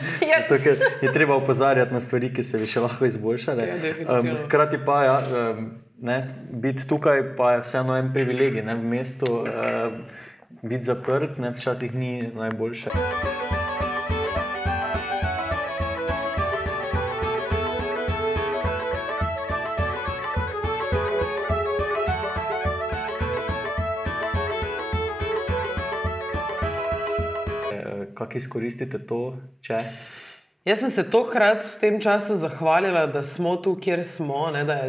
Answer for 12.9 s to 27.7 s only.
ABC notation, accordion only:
X:1
M:4/4
L:1/16
Q:"Swing" 1/4=211
K:Amix
V:1 name="Accordion"
B2 d2 c2 B2 d2 c2 d4 | A2 c3/2 e/2 d2 f2 g2 e2 f2 g2 | f2 e2 d2 c2 c2 B2 c4 | d2 e2 d2 c2 B2 A2 A2 c B |
A3 B c2 B2 A4 z2 c2 | [K:Emix] B2 B2 c2 d2 e2 c2 d2 e2 | d2 B3/2 d/2 c2 d2 B2 G2 A2 c2 | B2 B2 c2 d2 e2 c2 d2 e2 |
f2 d2 e2 f2 d2 e2 f2 c2 | B2 B2 c2 d2 e2 c2 d2 e2 | c2 A2 B2 c2 A2 G2 A2 c2 | B2 B2 c2 d2 e2 c2 d2 d2 |
e12 z2 c2 |]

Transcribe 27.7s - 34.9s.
Eh, kako izkoristite to? Če? Jaz sem se tokrat v tem času zahvalila, da smo tu, kjer smo, ne, da,